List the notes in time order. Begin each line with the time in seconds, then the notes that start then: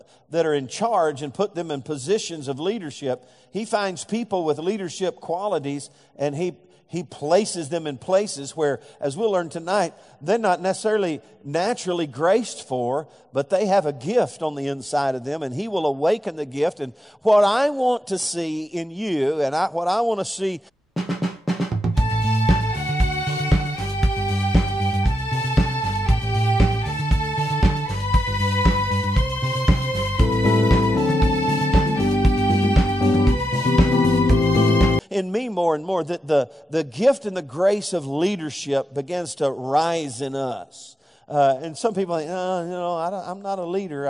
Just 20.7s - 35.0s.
20.96 snare
21.09 snare
21.22 snare
21.48 snare
21.60 snare
21.72 mid tom
21.84 mid tom
21.97 A1 A4 A5, kick, closed hi-hat
22.10 A1, closed hi-hat
22.22 A2, open hi-hat
22.34 closed hi-hat
22.49 A1, kick, snare
22.61 closed hi-hat
22.74 D2 F#4 F#5, open hi-hat
22.87 D3, closed hi-hat
23.00 D2, kick, closed hi-hat
23.12 closed hi-hat
23.27 D3, open hi-hat
23.39 D3, closed hi-hat
23.52 D3, kick, snare
23.66 closed hi-hat
23.77 G1 G4 G5, snare, open hi-hat
23.89 closed hi-hat
24.03 kick, closed hi-hat
24.16 G1, closed hi-hat
24.28 G2, open hi-hat
24.40 closed hi-hat
24.55 G1, kick, snare
24.67 closed hi-hat
24.80 G2, open hi-hat
24.93 G2, closed hi-hat
25.06 C2 A4 A5, kick, closed hi-hat
25.18 closed hi-hat
25.32 C3, open hi-hat
25.44 C3, closed hi-hat
25.57 C3, kick, snare
25.71 closed hi-hat
25.83 G1, snare, open hi-hat
25.95 closed hi-hat
26.09 A1 G4 G5, kick, closed hi-hat
26.22 A1, closed hi-hat
26.34 A2, open hi-hat
26.46 closed hi-hat
26.60 A1, kick, snare
26.72 closed hi-hat
26.85 D2 A4 A5, open hi-hat
26.98 D3, closed hi-hat
27.11 D2, kick, closed hi-hat
27.24 closed hi-hat
27.38 D3, open hi-hat
27.50 D3, closed hi-hat
27.63 D3, kick, snare
27.76 closed hi-hat
27.89 G1 B4 B5, snare, open hi-hat
28.00 closed hi-hat
28.14 kick, closed hi-hat
28.27 G1, closed hi-hat
28.39 G2, open hi-hat
28.51 closed hi-hat
28.65 G1, kick, snare
28.78 closed hi-hat
28.91 G2, open hi-hat
29.03 G2, closed hi-hat
29.16 C2 C5 C6, kick, closed hi-hat
29.29 closed hi-hat
29.42 C3, open hi-hat
29.55 C3, closed hi-hat
29.68 C3, kick, snare
29.82 closed hi-hat
29.93 G1, snare, open hi-hat
30.06 closed hi-hat
30.19 A1 G3 C4 E4 A4 B4 B5, kick, closed hi-hat, muted conga, low conga
30.32 A1, closed hi-hat
30.44 A2 G3 C4 E4 A4, open hi-hat, muted conga, high conga
30.57 closed hi-hat, high conga
30.71 A1, kick, snare
30.84 closed hi-hat
30.95 D2 F#3 C4 D4 A4 A5, open hi-hat
31.09 D3, closed hi-hat, low conga
31.22 D2, kick, closed hi-hat, muted conga, high conga
31.35 closed hi-hat
31.48 D3, open hi-hat, muted conga, high conga
31.61 D3, closed hi-hat
31.74 D3, kick, snare, muted conga
31.86 closed hi-hat, high conga
31.98 G1 G3 B3 D4 G4 G5, open hi-hat, muted conga, low conga
32.11 closed hi-hat
32.24 kick, closed hi-hat, muted conga, low conga
32.37 G1, closed hi-hat
32.49 G2, open hi-hat, muted conga, high conga
32.62 closed hi-hat, high conga
32.76 G1, kick, snare
32.89 closed hi-hat
33.00 G2 F#3 B3 D4 G4, open hi-hat, muted conga
33.14 G2, closed hi-hat, low conga
33.27 C2 B4 B5, kick, closed hi-hat, muted conga, high conga
33.40 closed hi-hat
33.53 C3, open hi-hat, muted conga, high conga
33.65 C3 E3 B3 C4 G4, closed hi-hat
33.78 C3, kick, snare, muted conga
33.91 E3 B3 C4 G4, closed hi-hat, high conga
34.03 G1, open hi-hat, muted conga, low conga
34.15 closed hi-hat
34.29 A1 E3 A3 C4 G4 C5 C6, kick, closed hi-hat, muted conga, low conga
34.42 A1, closed hi-hat
34.55 A2 E3 A3 C4 G4, open hi-hat, muted conga, high conga
34.66 closed hi-hat, high conga
34.81 A1, kick, snare
34.93 closed hi-hat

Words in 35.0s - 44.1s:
in me more and more, that the, the gift and the grace of leadership begins to rise in us. Uh, and some people oh, you know, I am not a leader.